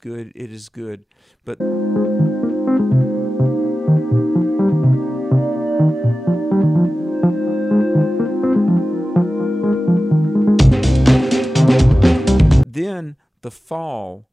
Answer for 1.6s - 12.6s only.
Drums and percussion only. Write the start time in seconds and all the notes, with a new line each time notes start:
10.59 kick, closed hi-hat
10.71 snare, closed hi-hat
10.83 closed hi-hat, ride
10.95 closed hi-hat
11.07 snare, clap, closed hi-hat
11.19 snare, closed hi-hat
11.31 snare, closed hi-hat, ride
11.44 closed hi-hat
11.55 closed hi-hat
11.68 snare, closed hi-hat
11.79 kick, closed hi-hat, ride
11.91 kick, closed hi-hat
12.03 snare, clap, closed hi-hat
12.15 closed hi-hat
12.27 closed hi-hat, ride
12.39 kick, closed hi-hat
12.51 kick, closed hi-hat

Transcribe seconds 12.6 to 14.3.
then the fall